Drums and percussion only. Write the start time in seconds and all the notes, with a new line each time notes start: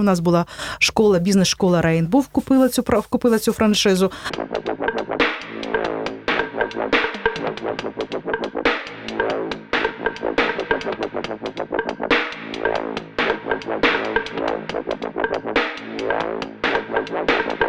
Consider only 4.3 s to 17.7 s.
4.33 kick, closed hi-hat
4.55 closed hi-hat
4.66 closed hi-hat
4.88 cross-stick
4.98 closed hi-hat
5.20 snare, closed hi-hat
5.41 closed hi-hat
5.63 closed hi-hat
5.74 cross-stick
5.85 kick, closed hi-hat
6.06 kick, closed hi-hat
6.28 snare, closed hi-hat
6.39 kick, cross-stick, closed hi-hat
6.61 cross-stick
6.71 closed hi-hat
6.93 snare, closed hi-hat
7.04 cross-stick
7.14 closed hi-hat, high tom
7.26 cross-stick
7.36 closed hi-hat, mid tom
7.47 kick, mid tom
7.57 kick, closed hi-hat
7.69 mid tom
7.79 kick, closed hi-hat
8.01 closed hi-hat
8.12 closed hi-hat
8.33 cross-stick
8.44 closed hi-hat
8.65 snare, closed hi-hat
8.87 closed hi-hat
9.08 closed hi-hat
9.20 cross-stick
9.30 kick, closed hi-hat
9.51 kick, closed hi-hat
9.73 snare, closed hi-hat
9.84 kick, cross-stick, closed hi-hat
10.06 cross-stick
10.16 closed hi-hat
10.38 snare, closed hi-hat
10.49 cross-stick
10.60 closed hi-hat
10.71 cross-stick
10.81 closed hi-hat
10.92 kick
11.03 closed hi-hat
11.24 kick, closed hi-hat
11.46 closed hi-hat
11.57 closed hi-hat
11.79 cross-stick
11.89 closed hi-hat
12.11 snare, closed hi-hat
12.32 closed hi-hat
12.54 closed hi-hat
12.65 cross-stick
12.75 kick, closed hi-hat
12.97 kick, closed hi-hat
13.19 snare, closed hi-hat
13.30 kick, cross-stick, closed hi-hat
13.51 cross-stick
13.62 closed hi-hat
13.83 snare, closed hi-hat
13.95 cross-stick
14.05 closed hi-hat
14.16 cross-stick
14.26 closed hi-hat
14.38 kick
14.48 kick, closed hi-hat
14.69 kick, closed hi-hat
14.91 closed hi-hat
15.02 closed hi-hat
15.24 cross-stick
15.34 closed hi-hat
15.56 snare, closed hi-hat
15.77 closed hi-hat
15.99 closed hi-hat
16.10 cross-stick
16.20 kick, closed hi-hat
16.42 kick, closed hi-hat
16.64 snare, closed hi-hat
16.75 kick, cross-stick, closed hi-hat
16.97 cross-stick
17.07 closed hi-hat
17.28 snare, closed hi-hat
17.40 cross-stick
17.50 closed hi-hat
17.61 cross-stick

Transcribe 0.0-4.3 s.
У нас була школа, бізнес-школа Рейнбов, купила цю купила цю франшизу,